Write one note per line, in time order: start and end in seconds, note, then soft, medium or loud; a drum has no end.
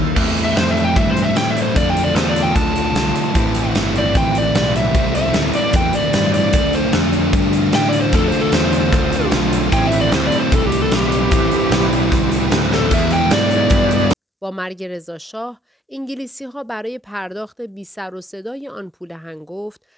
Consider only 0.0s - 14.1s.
0.00 0.15 D#2 medium
0.00 0.16 D#3 medium
0.00 0.13 E4 medium
0.00 0.13 A4 medium
0.00 0.13 C5 medium
0.15 0.55 E2 medium
0.15 1.75 A2 medium
0.15 1.74 E3 medium
0.15 1.75 A3 medium
0.15 1.74 C4 medium
0.15 1.76 C4 medium
0.15 1.74 E4 medium
0.15 1.76 E4 loud
0.15 1.74 G4 medium
0.15 1.74 B4 medium
0.15 kick loud
0.15 crash loud
0.37 closed hi-hat medium
0.45 0.57 E5 medium
0.56 0.95 F2 medium
0.56 0.70 C5 medium
0.56 snare loud
0.56 closed hi-hat medium
0.71 0.83 E5 medium
0.77 closed hi-hat medium
0.85 0.97 G5 medium
0.96 1.35 G2 medium
0.96 1.10 E5 medium
0.96 kick loud
0.96 closed hi-hat medium
1.10 1.23 C5 medium
1.17 closed hi-hat medium
1.22 1.36 E5 medium
1.36 1.75 A2 medium
1.36 1.49 G5 medium
1.36 snare loud
1.36 closed hi-hat medium
1.51 1.62 E5 medium
1.57 closed hi-hat medium
1.62 1.76 C5 medium
1.74 2.14 F2 medium
1.74 3.34 D3 medium
1.74 3.35 A3 medium
1.74 3.33 C4 medium
1.74 3.34 D4 medium
1.74 3.33 F4 medium
1.74 3.35 F4 medium
1.74 3.33 A4 medium
1.74 1.89 D5 medium
1.74 kick loud
1.74 closed hi-hat medium
1.90 2.03 G5 medium
1.97 closed hi-hat medium
2.04 2.16 D5 medium
2.15 2.54 E2 loud
2.15 2.29 C5 medium
2.15 snare loud
2.15 closed hi-hat medium
2.29 2.42 D5 medium
2.36 closed hi-hat medium
2.43 2.56 G5 medium
2.55 2.94 D2 medium
2.55 3.72 A5 medium
2.55 kick loud
2.55 closed hi-hat loud
2.76 closed hi-hat medium
2.94 3.14 C2 medium
2.94 snare loud
2.94 closed hi-hat medium
3.15 muted picked electric bass stroke soft
3.15 closed hi-hat medium
3.34 3.74 A1 medium
3.34 4.92 A2 medium
3.34 4.92 E3 medium
3.34 4.94 A3 medium
3.34 4.94 C4 medium
3.34 6.51 C4 medium
3.34 6.51 E4 medium
3.34 4.94 E4 loud
3.34 6.51 G4 medium
3.34 6.51 B4 medium
3.34 kick loud
3.34 closed hi-hat medium
3.55 closed hi-hat medium
3.74 4.14 G1 medium
3.74 snare loud
3.74 closed hi-hat medium
3.95 4.16 D5 loud
3.95 closed hi-hat soft
4.15 4.54 A1 medium
4.15 4.36 G5 medium
4.15 kick loud
4.15 closed hi-hat medium
4.35 4.75 D5 medium
4.35 closed hi-hat medium
4.54 4.93 B1 medium
4.54 snare loud
4.54 closed hi-hat medium
4.76 5.14 E5 loud
4.76 closed hi-hat medium
4.93 5.33 C2 medium
4.93 6.52 A2 medium
4.93 6.52 E3 medium
4.93 6.54 A3 medium
4.93 6.55 C4 medium
4.93 6.53 E4 loud
4.93 kick loud
4.93 closed hi-hat medium
5.15 5.35 E5 medium
5.15 closed hi-hat medium
5.34 5.53 D2 medium
5.34 snare medium
5.34 closed hi-hat medium
5.53 5.74 D5 medium
5.53 muted picked electric bass stroke soft
5.53 closed hi-hat medium
5.73 5.92 E2 medium
5.73 5.95 G5 medium
5.73 kick loud
5.73 closed hi-hat medium
5.93 6.33 D5 medium
5.93 muted picked electric bass stroke soft
5.93 closed hi-hat medium
6.13 6.53 G2 medium
6.13 snare loud
6.13 closed hi-hat medium
6.34 6.73 D5 medium
6.34 closed hi-hat medium
6.53 6.93 D2 medium
6.53 8.11 D3 medium
6.53 8.12 A3 medium
6.53 9.70 C4 medium
6.53 8.12 D4 medium
6.53 9.70 F4 medium
6.53 8.13 F4 medium
6.53 9.70 A4 medium
6.53 kick loud
6.53 closed hi-hat loud
6.73 6.94 C5 loud
6.73 closed hi-hat medium
6.93 7.32 F2 medium
6.93 snare loud
6.93 closed hi-hat medium
7.13 closed hi-hat medium
7.33 7.72 G2 medium
7.33 kick loud
7.33 closed hi-hat medium
7.53 closed hi-hat medium
7.73 8.12 A2 medium
7.73 7.87 G5 loud
7.73 snare loud
7.73 closed hi-hat medium
7.89 8.01 D5 medium
7.89 closed hi-hat medium
8.01 8.14 C5 medium
8.12 8.32 F2 medium
8.12 9.71 D3 medium
8.12 9.72 A3 loud
8.12 9.71 D4 medium
8.12 9.71 F4 medium
8.12 8.27 A4 medium
8.12 kick loud
8.12 closed hi-hat medium
8.28 8.40 C5 medium
8.32 muted picked electric bass stroke soft
8.32 closed hi-hat medium
8.41 8.53 A4 medium
8.52 8.91 E2 medium
8.52 9.31 C5 medium
8.52 snare medium
8.52 closed hi-hat medium
8.73 closed hi-hat medium
8.93 9.31 D2 medium
8.93 kick loud
8.93 closed hi-hat medium
9.12 closed hi-hat medium
9.32 9.71 B1 medium
9.32 snare loud
9.32 closed hi-hat medium
9.53 closed hi-hat medium
9.72 10.11 A1 medium
9.72 11.29 A2 medium
9.72 11.31 E3 medium
9.72 11.31 A3 medium
9.72 11.31 C4 medium
9.72 9.86 C#4 medium
9.72 11.33 E4 medium
9.72 9.86 F4 medium
9.72 9.86 G#4 medium
9.72 9.86 C5 medium
9.72 9.86 G5 loud
9.72 kick loud
9.72 closed hi-hat medium
9.87 12.89 C4 medium
9.87 12.89 E4 medium
9.87 12.89 G4 medium
9.87 12.89 B4 medium
9.87 9.99 E5 loud
9.92 closed hi-hat medium
10.01 10.13 D5 medium
10.12 10.31 D2 medium
10.12 10.26 C5 medium
10.12 snare loud
10.12 closed hi-hat medium
10.27 10.39 D5 loud
10.32 muted picked electric bass stroke soft
10.32 closed hi-hat medium
10.40 10.52 C5 medium
10.52 10.91 C2 medium
10.52 10.66 A4 medium
10.52 kick loud
10.52 closed hi-hat loud
10.67 10.79 G4 medium
10.72 closed hi-hat medium
10.82 10.93 A4 medium
10.92 11.30 B1 medium
10.92 11.06 G4 medium
10.92 snare loud
10.92 closed hi-hat medium
11.08 11.84 G4 medium
11.08 closed hi-hat medium
11.30 11.50 A1 medium
11.30 12.89 A2 medium
11.30 12.89 E3 medium
11.30 12.90 A3 medium
11.30 12.90 C4 medium
11.30 12.91 E4 medium
11.30 kick loud
11.30 closed hi-hat medium
11.52 muted picked electric bass stroke soft
11.52 closed hi-hat medium
11.71 12.10 B1 medium
11.71 snare loud
11.71 closed hi-hat medium
11.93 closed hi-hat medium
12.12 12.50 C2 medium
12.12 kick loud
12.12 closed hi-hat medium
12.32 closed hi-hat medium
12.51 12.90 D2 medium
12.51 snare loud
12.51 closed hi-hat medium
12.62 snare soft
12.72 12.92 A4 loud
12.72 snare medium
12.90 13.30 E2 medium
12.90 14.13 E3 medium
12.90 14.13 G#3 medium
12.90 14.13 B3 medium
12.90 14.13 D4 medium
12.90 14.13 E4 medium
12.90 14.13 G4 medium
12.90 14.13 G#4 medium
12.90 14.13 B4 medium
12.90 13.12 E5 loud
12.90 kick loud
12.90 closed hi-hat medium
12.90 splash medium
13.11 13.32 G5 medium
13.11 closed hi-hat medium
13.31 13.70 G#2 medium
13.31 14.09 D5 loud
13.31 snare loud
13.31 closed hi-hat medium
13.51 closed hi-hat medium
13.70 14.09 G2 medium
13.70 kick loud
13.70 closed hi-hat loud
13.91 closed hi-hat medium
14.10 closed hi-hat medium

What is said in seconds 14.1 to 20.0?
با مرگ رضا شاه انگلیسی ها برای پرداخت بی سر و صدای آن پول هنگفت